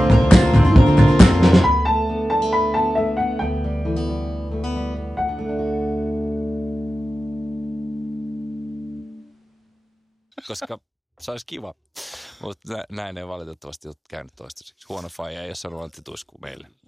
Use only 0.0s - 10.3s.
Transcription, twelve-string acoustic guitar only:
0, 0, Header, 1, 2, 480
1, 0, Start_track
1, 0, Tempo, 442804
1, 1779, Time_signature, 4, 2, 24, 8
1, 11183, End_track
2, 0, Start_track
2, 0, Title_t, "Twelve-string acoustic guitar"
2, 0, Program_c, 0, 25
2, 0, Note_on_c, 0, 65, 89
2, 106, Note_on_c, 0, 50, 61
2, 110, Note_on_c, 0, 58, 67
2, 111, Note_off_c, 0, 65, 0
2, 121, Note_on_c, 0, 60, 70
2, 128, Note_on_c, 0, 65, 66
2, 328, Note_off_c, 0, 50, 0
2, 334, Note_off_c, 0, 58, 0
2, 341, Note_on_c, 0, 50, 92
2, 343, Note_off_c, 0, 60, 0
2, 347, Note_on_c, 0, 58, 93
2, 348, Note_off_c, 0, 65, 0
2, 356, Note_on_c, 0, 60, 106
2, 361, Note_on_c, 0, 65, 109
2, 564, Note_off_c, 0, 50, 0
2, 575, Note_off_c, 0, 58, 0
2, 577, Note_on_c, 0, 50, 69
2, 584, Note_off_c, 0, 60, 0
2, 588, Note_on_c, 0, 58, 69
2, 592, Note_off_c, 0, 65, 0
2, 597, Note_on_c, 0, 60, 77
2, 603, Note_on_c, 0, 65, 75
2, 687, Note_off_c, 0, 65, 0
2, 698, Note_off_c, 0, 60, 0
2, 700, Note_off_c, 0, 50, 0
2, 700, Note_on_c, 0, 65, 64
2, 706, Note_off_c, 0, 58, 0
2, 711, Note_on_c, 0, 60, 61
2, 721, Note_on_c, 0, 58, 56
2, 921, Note_off_c, 0, 65, 0
2, 934, Note_on_c, 0, 65, 64
2, 938, Note_off_c, 0, 60, 0
2, 945, Note_off_c, 0, 58, 0
2, 951, Note_on_c, 0, 60, 54
2, 958, Note_on_c, 0, 58, 53
2, 1048, Note_off_c, 0, 58, 0
2, 1052, Note_on_c, 0, 50, 79
2, 1058, Note_off_c, 0, 60, 0
2, 1058, Note_off_c, 0, 65, 0
2, 1061, Note_on_c, 0, 58, 79
2, 1071, Note_on_c, 0, 60, 86
2, 1080, Note_on_c, 0, 65, 83
2, 1159, Note_off_c, 0, 65, 0
2, 1172, Note_on_c, 0, 65, 72
2, 1176, Note_off_c, 0, 50, 0
2, 1176, Note_off_c, 0, 60, 0
2, 1181, Note_off_c, 0, 58, 0
2, 1189, Note_on_c, 0, 60, 62
2, 1204, Note_on_c, 0, 58, 56
2, 1285, Note_off_c, 0, 58, 0
2, 1293, Note_on_c, 0, 50, 85
2, 1294, Note_off_c, 0, 60, 0
2, 1296, Note_off_c, 0, 65, 0
2, 1298, Note_on_c, 0, 58, 103
2, 1307, Note_on_c, 0, 60, 97
2, 1310, Note_on_c, 0, 65, 94
2, 1638, Note_off_c, 0, 65, 0
2, 1647, Note_off_c, 0, 60, 0
2, 1651, Note_on_c, 0, 65, 58
2, 1655, Note_off_c, 0, 50, 0
2, 1658, Note_off_c, 0, 58, 0
2, 1660, Note_on_c, 0, 60, 49
2, 1675, Note_on_c, 0, 58, 46
2, 1775, Note_off_c, 0, 65, 0
2, 1779, Note_off_c, 0, 60, 0
2, 1787, Note_off_c, 0, 58, 0
2, 11183, End_track
0, 0, End_of_file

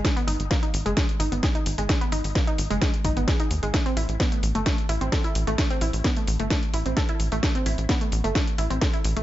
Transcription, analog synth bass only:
0, 0, Header, 1, 2, 480
1, 0, Start_track
1, 0, Tempo, 461538
1, 47, Time_signature, 4, 2, 24, 8
1, 9592, End_track
2, 0, Start_track
2, 0, Title_t, "Analog synth bass"
2, 0, Program_c, 0, 38
2, 288, Note_on_c, 0, 32, 92
2, 391, Note_off_c, 0, 32, 0
2, 414, Note_on_c, 0, 32, 81
2, 507, Note_off_c, 0, 32, 0
2, 768, Note_on_c, 0, 32, 99
2, 871, Note_off_c, 0, 32, 0
2, 893, Note_on_c, 0, 30, 82
2, 987, Note_off_c, 0, 30, 0
2, 1247, Note_on_c, 0, 32, 92
2, 1351, Note_off_c, 0, 32, 0
2, 1374, Note_on_c, 0, 32, 85
2, 1468, Note_off_c, 0, 32, 0
2, 1729, Note_on_c, 0, 32, 97
2, 1832, Note_off_c, 0, 32, 0
2, 1854, Note_on_c, 0, 32, 81
2, 1948, Note_off_c, 0, 32, 0
2, 2208, Note_on_c, 0, 32, 90
2, 2311, Note_off_c, 0, 32, 0
2, 2333, Note_on_c, 0, 32, 87
2, 2427, Note_off_c, 0, 32, 0
2, 2689, Note_on_c, 0, 32, 94
2, 2792, Note_off_c, 0, 32, 0
2, 2814, Note_on_c, 0, 30, 85
2, 2908, Note_off_c, 0, 30, 0
2, 3168, Note_on_c, 0, 32, 92
2, 3271, Note_off_c, 0, 32, 0
2, 3293, Note_on_c, 0, 32, 81
2, 3387, Note_off_c, 0, 32, 0
2, 3647, Note_on_c, 0, 39, 94
2, 3751, Note_off_c, 0, 39, 0
2, 3773, Note_on_c, 0, 32, 79
2, 3867, Note_off_c, 0, 32, 0
2, 4127, Note_on_c, 0, 33, 93
2, 4231, Note_off_c, 0, 33, 0
2, 4252, Note_on_c, 0, 33, 84
2, 4347, Note_off_c, 0, 33, 0
2, 4606, Note_on_c, 0, 33, 98
2, 4710, Note_off_c, 0, 33, 0
2, 4732, Note_on_c, 0, 31, 79
2, 4827, Note_off_c, 0, 31, 0
2, 5087, Note_on_c, 0, 33, 92
2, 5191, Note_off_c, 0, 33, 0
2, 5212, Note_on_c, 0, 33, 83
2, 5307, Note_off_c, 0, 33, 0
2, 5567, Note_on_c, 0, 33, 97
2, 5671, Note_off_c, 0, 33, 0
2, 5692, Note_on_c, 0, 33, 81
2, 5786, Note_off_c, 0, 33, 0
2, 6047, Note_on_c, 0, 33, 92
2, 6151, Note_off_c, 0, 33, 0
2, 6172, Note_on_c, 0, 33, 84
2, 6267, Note_off_c, 0, 33, 0
2, 6527, Note_on_c, 0, 33, 97
2, 6631, Note_off_c, 0, 33, 0
2, 6652, Note_on_c, 0, 31, 84
2, 6747, Note_off_c, 0, 31, 0
2, 7005, Note_on_c, 0, 33, 93
2, 7110, Note_off_c, 0, 33, 0
2, 7131, Note_on_c, 0, 33, 81
2, 7226, Note_off_c, 0, 33, 0
2, 7485, Note_on_c, 0, 33, 91
2, 7590, Note_off_c, 0, 33, 0
2, 7612, Note_on_c, 0, 33, 79
2, 7707, Note_off_c, 0, 33, 0
2, 7968, Note_on_c, 0, 33, 94
2, 8071, Note_off_c, 0, 33, 0
2, 8093, Note_on_c, 0, 33, 82
2, 8187, Note_off_c, 0, 33, 0
2, 8448, Note_on_c, 0, 33, 98
2, 8551, Note_off_c, 0, 33, 0
2, 8575, Note_on_c, 0, 31, 82
2, 8668, Note_off_c, 0, 31, 0
2, 8928, Note_on_c, 0, 33, 96
2, 9031, Note_off_c, 0, 33, 0
2, 9054, Note_on_c, 0, 33, 84
2, 9148, Note_off_c, 0, 33, 0
2, 9408, Note_on_c, 0, 33, 96
2, 9511, Note_off_c, 0, 33, 0
2, 9534, Note_on_c, 0, 33, 81
2, 9592, Note_off_c, 0, 33, 0
2, 9592, End_track
0, 0, End_of_file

